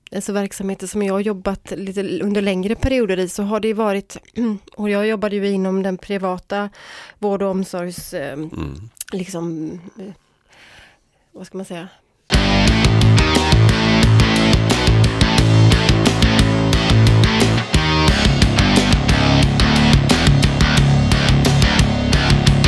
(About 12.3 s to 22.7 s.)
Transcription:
12.33 G1 G2, kick, ride
12.66 A1 A2, kick, ride
12.84 A1 A2, kick
13.01 A1 A2, kick, ride
13.17 D#2 D#3, kick
13.35 snare, ride
13.52 A1 A2, kick
13.69 A1 A2, kick, ride
14.03 A1 A2, kick, ride
14.20 A1 A2, kick
14.36 ride
14.53 A1 A2, kick
14.70 B1 B2, snare, ride
14.87 A1 A2, kick
15.04 A1 A2, kick, ride
15.21 A1 A2, kick
15.38 A1 A2, kick, ride
15.72 A1 A2, kick, ride
15.89 A1 A2, kick
16.05 A1 A2, snare, ride
16.22 A1 A2, kick
16.39 A1 A2, kick, ride
16.73 A1 A2, kick, ride
16.90 A1 A2, kick
17.07 A1 A2, kick, ride
17.23 A1 A2, kick
17.40 A1 A2, snare, ride
17.57 muted picked electric bass stroke, muted distorted electric guitar stroke
17.74 D#2 D#3, kick, ride
18.08 C#1 C#2, kick, crash
18.25 C#1 C#2, kick
18.42 C#1 C#2, kick, ride
18.58 G1 G2, kick
18.76 snare, ride
18.91 C#1 C#2, kick
19.09 C#1 C#2, kick, ride
19.42 C#1 C#2, kick, ride
19.60 D1 D2, kick
19.76 ride
19.93 C#1 C#2, kick
20.09 E1 E2, snare, ride
20.26 C#1 C#2, kick
20.43 C#1 C#2, kick, ride
20.60 D1 D2, kick
20.77 C#1 C#2, kick, ride
21.12 C#1 C#2, kick, ride
21.29 C#1 C#2, kick
21.45 C#1 C#2, snare, ride
21.62 D1 D2, kick
21.79 C#1 C#2, kick, ride
22.13 C#1 C#2, kick, ride
22.30 C#1 C#2, kick
22.47 C#1 C#2, kick, ride
22.64 D1, kick

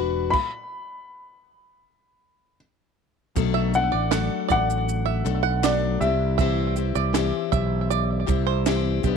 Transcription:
Already playing: E1 F#4 B4 B5
0.00 D4
0.30 B5, kick, crash
3.36 B1 B2 F#3 A3 D4 A4, kick, shaker
3.54 E5
3.74 A3 D4 A4 F#5, shaker
3.92 A1 D5
4.11 F#3 A3 D4 A4 F#5, snare, clap, shaker
4.49 A1 D5 F#5, kick, shaker
4.70 shaker
4.89 shaker
5.06 E5
5.25 B1 A3 D4 A4, clap, shaker
5.43 F#5
5.63 F#3 A3 D4 A4 D5, snare, clap, shaker
6.00 C2 C4 E4 G4 E5, shaker
6.38 C3 E3 C4 E4 G4 E5, kick, shaker
6.76 C4 E4 G4, shaker
6.95 C2 D5, shaker
7.13 E3 C4 E4 G4, snare, clap, shaker
7.52 B1 E5, kick, shaker
7.90 D5, shaker
8.27 C2 C4 E4 G4, kick, clap, shaker
8.47 C5
8.66 E3 C4 E4 G4, snare, clap, shaker
9.04 B1 B3 D4 G4, kick, shaker

